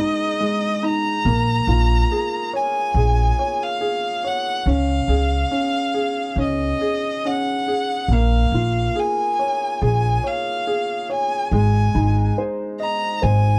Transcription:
Already playing: felt piano G#3, violin D#5
0.00 felt piano D#4
0.40 felt piano G#3
0.83 felt piano D#4, violin A#5
1.25 upright bass A#1, felt piano A#3
1.67 upright bass A#1, felt piano F4
2.12 felt piano G#4
2.54 felt piano C#5, violin G#5
2.94 upright bass A#1, felt piano G#4
3.39 felt piano C#5
3.63 violin F5
3.81 felt piano G#4
4.24 felt piano C#5, violin F#5
4.66 upright bass C#2, felt piano C#4, violin F5
5.08 upright bass C#2, felt piano G#4
5.51 felt piano C#4
5.94 felt piano G#4
6.36 upright bass C#2, felt piano C#4
6.42 violin D#5
6.81 felt piano G#4
7.25 felt piano C#4, violin F#5
7.68 felt piano G#4
8.08 upright bass A#1, felt piano A#3
8.14 violin F5
8.52 upright bass A#1, felt piano F4
8.96 felt piano G#4, violin G#5
9.39 felt piano C#5
9.82 upright bass A#1, felt piano G#4, violin G#5
10.24 felt piano C#5, violin F5
10.67 felt piano G#4
11.10 felt piano C#5, violin G#5
11.51 upright bass G#1, felt piano G#3, violin G#5
11.95 upright bass G#1, felt piano D#4
12.38 felt piano C5
12.80 felt piano D#5, violin A#5
13.22 upright bass G#1, felt piano C5, violin G#5

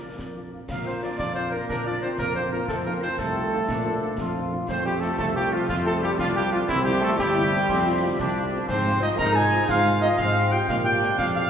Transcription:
Already playing: trombone section D4, flute section A#4, cornet A#4, woodwind section A#4 D5
0.02 french horn section F3 D4 F4
0.18 tuba F2, concert bass drum, snare
0.35 french horn section F3 D4 F4
0.52 french horn section F3 D4 F4
0.68 tuba A#2, trombone section A#3, euphonium F4, cornet F5, flute section F5, woodwind section F5, concert bass drum, snare, crash
0.85 french horn section F3 D4 F4, euphonium C4, flute section C5, cornet C5, woodwind section C5
1.02 french horn section F3 D4 F4, euphonium D4, flute section D5, cornet D5, woodwind section D5, snare
1.16 tuba F2, euphonium D4, trombone section F4, cornet D5, flute section D5, woodwind section D5, concert bass drum, snare
1.34 french horn section F3 D4 F4, euphonium C4, cornet C5, woodwind section C5, flute section C5
1.51 french horn section F3 D4 F4, euphonium A#3, cornet A#4, flute section A#4, woodwind section A#4
1.68 tuba A#2, euphonium A#3, trombone section D4, flute section A#4, cornet A#4, woodwind section A#4, concert bass drum, snare
1.86 french horn section F3 D4 F4, euphonium D4, cornet D5, flute section D5, woodwind section D5
2.02 french horn section F3 D4 F4, euphonium C4, cornet C5, flute section C5, woodwind section C5
2.18 tuba F2, trombone section A#3, euphonium A#3, flute section A#4, cornet A#4, woodwind section A#4, concert bass drum, snare
2.35 french horn section F3 D4 F4, euphonium C4, woodwind section C5, flute section C5, cornet C5
2.51 french horn section F3 D4 F4, euphonium A#3, woodwind section A#4, cornet A#4, flute section A#4
2.68 tuba F2, euphonium A3, trombone section C4, flute section A4, woodwind section A4, cornet A4, concert bass drum, snare, crash
2.84 french horn section F3 D#4 F4, euphonium A#3, woodwind section A#4, flute section A#4, cornet A#4
3.01 french horn section F3 D#4 F4, euphonium C4, flute section C5, woodwind section C5, cornet C5, snare
3.18 tuba C2, euphonium A3, trombone section C4, woodwind section A4, cornet A4, flute section A4, concert bass drum, snare
3.36 french horn section F3 D#4 F4
3.51 french horn section F3 D#4 F4
3.69 tuba A#2, trombone section D4, concert bass drum, snare
3.85 french horn section F3 D4 F4
4.01 french horn section F3 D4 F4
4.18 tuba F2, trombone section F4, concert bass drum, snare
4.35 french horn section F3 D4 F4
4.52 french horn section F3 D4 F4
4.68 tuba F2, trombone section A3, euphonium C4, cornet C5, flute section C5, woodwind section C5, concert bass drum, snare, crash
4.85 euphonium G3, french horn section A3 C4 F4, flute section G4, cornet G4, woodwind section G4
5.01 euphonium A3, french horn section A3 C4 F4, cornet A4, flute section A4, woodwind section A4, snare
5.18 tuba C2, euphonium A3, cornet A4, flute section A4, woodwind section A4, concert bass drum, snare
5.34 euphonium G3, french horn section A3 C4 F4, flute section G4, cornet G4, woodwind section G4
5.52 euphonium F3, french horn section A3 C4 F4, flute section F4, cornet F4, woodwind section F4
5.68 tuba F2, euphonium F3, trombone section C4, flute section F4, woodwind section F4, cornet F4, concert bass drum, snare
5.84 euphonium A3, french horn section A3 C4 F4, flute section A4, woodwind section A4, cornet A4
6.00 euphonium G3, french horn section A3 C4 F4, flute section G4, cornet G4, woodwind section G4
6.16 tuba C2, euphonium F3, trombone section D4, flute section F4, woodwind section F4, cornet F4, concert bass drum, snare
6.34 euphonium G3, french horn section A3 C4 F4, flute section G4, woodwind section G4, cornet G4
6.51 euphonium F3, french horn section A3 C4 F4, flute section F4, cornet F4, woodwind section F4
6.68 tuba C2, euphonium E3, trombone section C4, woodwind section E4, flute section E4, cornet E4, concert bass drum, snare, crash
6.83 euphonium G3, french horn section A#3 C4 E4, flute section G4, cornet G4, woodwind section G4
7.00 euphonium A3, french horn section A#3 C4 E4, flute section A4, woodwind section A4, cornet A4, snare
7.16 tuba G1, euphonium G3, trombone section E4, flute section G4, woodwind section G4, cornet G4, concert bass drum, snare
7.35 french horn section A#3 C4 E4
7.51 french horn section A#3 C4 E4
7.68 tuba F2, trombone section C4, concert bass drum, snare
7.85 french horn section A3 C4 F4
8.01 french horn section A3 C4 F4
8.19 tuba C2, trombone section D4, concert bass drum, snare
8.35 french horn section A3 C4 F4
8.52 french horn section A3 C4 F4
8.67 tuba G#2, trombone section C4, euphonium C4, flute section C5, cornet C5, woodwind section C5, concert bass drum, snare, crash
8.84 french horn section G#3 C4 F4
9.01 french horn section G#3 C4 F4, euphonium D#4, flute section D#5, cornet D#5, woodwind section D#5, snare
9.17 tuba G#2, trombone section D#4, euphonium A#4, flute section A#5, cornet A#5, woodwind section A#5, concert bass drum, snare
9.33 french horn section G#3 C4 F4, euphonium G#4, flute section G#5, cornet G#5, woodwind section G#5
9.52 french horn section G#3 C4 F4
9.68 tuba G#2, euphonium F4, trombone section F4, flute section F5, cornet F5, woodwind section F5, concert bass drum, snare
9.86 french horn section G#3 C4 F4
10.01 french horn section G#3 C4 F4, euphonium D#4, flute section D#5, cornet D#5, woodwind section D#5
10.18 tuba G#2, trombone section C4, euphonium F4, flute section F5, cornet F5, woodwind section F5, concert bass drum, snare
10.35 french horn section G#3 C4 F4
10.50 french horn section G#3 C4 F4, euphonium G4, flute section G5, cornet G5, woodwind section G5
10.68 tuba A#2, trombone section D4, euphonium F4, flute section F5, cornet F5, woodwind section F5, concert bass drum, snare, crash
10.84 french horn section G#3 A#3 F4, euphonium G4, flute section G5, cornet G5, woodwind section G5
11.01 french horn section G#3 A#3 F4, snare
11.16 tuba F2, euphonium F4, flute section F5, cornet F5, woodwind section F5, concert bass drum, snare
11.34 french horn section G#3 A#3 F4, euphonium F4, flute section F5, cornet F5, woodwind section F5

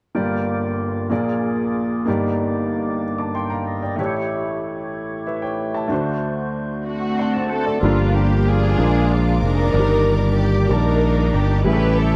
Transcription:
0.15 grand piano G1 G2 A#3 F4 G4 D5, tonewheel organ A#3 F4 G4 D5
1.10 grand piano A#1 A#2 A#3 F4 G#4 D5, tonewheel organ A#3 F4 G#4 D5
2.05 grand piano G1 G2 A#3 D#4 G4, tonewheel organ G2 A#3 D#4 G4 D5
2.09 grand piano D5
3.18 grand piano A5 D6
3.35 grand piano G5 C6, tonewheel organ G5
3.50 grand piano F5 A#5
3.67 tonewheel organ D#5
3.82 grand piano D5 G5
3.96 grand piano A1 A2 A3 E4 G4, tonewheel organ A3 E4 G4 B4
4.00 grand piano C#5
4.06 tonewheel organ C#5
5.27 grand piano B4 E5
5.42 grand piano C#5 G5
5.74 grand piano E5 A5
5.88 grand piano D2 D3 A3 D4 F#4, tonewheel organ A3 D4 F#4 C5
5.92 grand piano C5
6.87 string section A3 C4 F#4
7.18 grand piano D5 A5, tonewheel organ F#5 C6
7.33 grand piano C5 F#5, tonewheel organ D5 A5
7.49 string section A4, tonewheel organ C5 F#5
7.66 grand piano A4 D5, tonewheel organ A4 D5
7.80 fingered electric bass G1, grand piano G2 G3 D4 F4, tonewheel organ F3 D4 F4 A#4, string section A#3 D4 F4 A#4 F5 G5 D6
7.84 grand piano A#4
8.15 string section G4
8.47 string section D4 F4 G#4
8.78 fingered electric bass A#1, grand piano A#2 G#3 D4 F4 A#4, tonewheel organ F3 A#3 C#4 G#4, string section G#5
8.84 tonewheel organ D5
9.11 string section F4
9.42 fingered electric bass F1, string section D4 D#4 A#4
9.72 fingered electric bass G1, grand piano G2 D#3 F3 A#4 D5, tonewheel organ D#3 A#3 G4 D5, string section D5
9.79 grand piano G3
10.40 string section G4
10.69 fingered electric bass A#1, grand piano D#3 G3 D5 A5, string section D4 D#4 A#4
11.34 fingered electric bass G1, string section G4
11.64 fingered electric bass A1, grand piano A2 G3 C#4 E4 G#4, tonewheel organ E3 G3 A3 B3, string section E4 G4 B4 E5 A5 C#6
11.72 tonewheel organ C#3, grand piano A4
11.98 string section A4

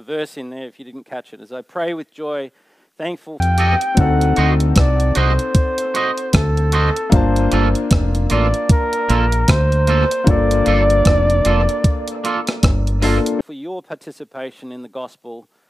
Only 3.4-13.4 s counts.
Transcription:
Already playing: fingered electric bass F2, grand piano C4 D#4 G4 A4, flugelhorn G5
3.42 closed hi-hat
3.58 clean electric guitar G4 A4 D#5, closed hi-hat
3.81 closed hi-hat
3.95 fingered electric bass D2, grand piano C4 D#4 F#4, kick, closed hi-hat
3.99 grand piano A4, flugelhorn F#5
4.21 closed hi-hat
4.36 fingered electric bass D2, clean electric guitar F#4 C5 D#5, closed hi-hat
4.60 closed hi-hat
4.76 fingered electric bass C2, flugelhorn D5, kick, cross-stick, closed hi-hat
5.00 closed hi-hat
5.15 fingered electric bass C2, clean electric guitar F#4 C5 D#5, flugelhorn C5, closed hi-hat
5.39 closed hi-hat
5.55 kick, closed hi-hat
5.78 closed hi-hat
5.94 clean electric guitar F#4 C5 D#5, closed hi-hat
6.18 closed hi-hat
6.33 fingered electric bass D2, flugelhorn A4, kick, cross-stick, closed hi-hat
6.57 closed hi-hat
6.72 clean electric guitar F#4 C5 D#5, closed hi-hat
6.96 closed hi-hat
7.10 fingered electric bass G1, grand piano A#3 D4, flugelhorn C5, kick, closed hi-hat
7.14 grand piano F4 A5
7.36 closed hi-hat
7.52 fingered electric bass G1, clean electric guitar A#3 F4 A4, closed hi-hat
7.75 closed hi-hat
7.91 fingered electric bass F1, kick, cross-stick, closed hi-hat
8.15 closed hi-hat
8.30 fingered electric bass A1, clean electric guitar A#3 F4 A4, flugelhorn D5, closed hi-hat
8.54 closed hi-hat
8.69 flugelhorn A#4, kick, closed hi-hat
8.93 closed hi-hat
9.09 fingered electric bass A#1, clean electric guitar A#3 F4 A4, closed hi-hat
9.32 closed hi-hat
9.48 fingered electric bass D2, flugelhorn C5, kick, cross-stick, closed hi-hat
9.72 closed hi-hat
9.87 clean electric guitar A#3 F4 A4, closed hi-hat
10.11 closed hi-hat
10.24 fingered electric bass G1, grand piano A#3 D4 F4, kick, closed hi-hat
10.29 grand piano A4, flugelhorn D5
10.51 closed hi-hat
10.66 fingered electric bass G1, clean electric guitar A#3 F4 A4, closed hi-hat
10.90 closed hi-hat
11.05 fingered electric bass F1, kick, cross-stick, closed hi-hat
11.30 closed hi-hat
11.45 fingered electric bass F1, clean electric guitar A#3 F4 A4, closed hi-hat
11.69 closed hi-hat
11.84 kick, closed hi-hat
12.08 closed hi-hat
12.24 clean electric guitar A#3 F4 A4, closed hi-hat
12.47 cross-stick, closed hi-hat
12.63 fingered electric bass G1, kick, cross-stick, closed hi-hat
12.87 closed hi-hat
13.02 grand piano A#3 D4 F4 A4, clean electric guitar A#3 F4 A4, open hi-hat
13.26 closed hi-hat

